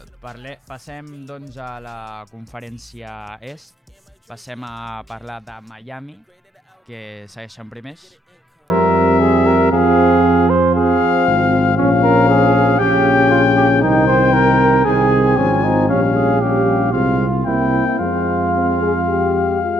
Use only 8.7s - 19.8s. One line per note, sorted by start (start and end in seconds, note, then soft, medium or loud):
8.70 9.71 F2 medium
8.70 9.72 G3 soft
8.70 9.71 C4 soft
8.70 9.22 A#4 medium
8.70 9.72 E5 soft
9.20 9.48 G#4 medium
9.46 9.72 A#4 medium
9.72 10.97 F2 medium
9.72 10.46 F3 soft
9.72 10.47 C4 medium
9.72 10.51 G#4 medium
9.72 10.46 F5 soft
10.49 10.74 C5 medium
10.75 11.74 F3 soft
10.75 11.80 C4 medium
10.75 11.25 G#4 medium
10.75 11.73 F5 medium
11.27 11.79 G#1 medium
11.77 12.80 A#1 medium
11.77 12.78 F3 medium
11.77 11.89 C#4 medium
11.77 12.80 C#4 medium
11.77 12.81 F5 medium
12.03 12.28 A#4 medium
12.29 12.81 G#4 medium
12.80 13.84 A#1 medium
12.80 13.85 C#3 soft
12.80 13.85 C#4 medium
12.80 13.30 G4 medium
12.80 13.82 G5 medium
13.31 13.42 F4 medium
13.56 13.68 G4 medium
13.81 14.86 C2 medium
13.81 14.85 D#3 medium
13.81 14.86 C4 medium
13.81 14.07 D#4 medium
13.81 14.87 G5 medium
14.07 14.35 C5 medium
14.33 14.86 A#4 medium
14.85 15.39 C2 soft
14.85 15.36 D#3 soft
14.85 15.91 C4 soft
14.85 15.39 G#4 medium
14.85 15.89 G#5 soft
15.37 15.91 G#1 soft
15.37 15.88 F3 soft
15.37 15.65 C#4 medium
15.64 15.88 D#4 medium
15.89 16.95 A#1 soft
15.89 16.40 G3 soft
15.89 16.01 C#4 medium
15.89 16.41 C#4 soft
15.89 16.40 F5 soft
16.15 16.43 G#4 medium
16.41 16.92 G3 soft
16.41 16.92 C#4 soft
16.41 16.94 G4 medium
16.41 16.92 F5 soft
16.92 17.46 C2 soft
16.92 17.26 G#3 soft
16.92 17.27 C4 soft
16.92 17.46 F4 medium
16.92 17.26 F5 soft
17.46 17.80 C2 soft
17.46 17.96 A#3 soft
17.46 17.96 C4 soft
17.46 17.86 E4 soft
17.46 17.96 G5 soft
17.86 18.01 E4 soft
17.99 19.79 F2 soft
17.99 19.79 G#3 soft
17.99 18.48 C4 soft
17.99 19.63 F4 soft
17.99 19.79 F5 soft
18.54 18.80 C4 soft
18.82 18.94 G#4 soft
19.09 19.62 G4 soft
19.63 19.79 F4 soft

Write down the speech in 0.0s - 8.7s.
veritat. Parle, passem doncs a la conferència est. Passem a parlar de Miami, que segueixen primers.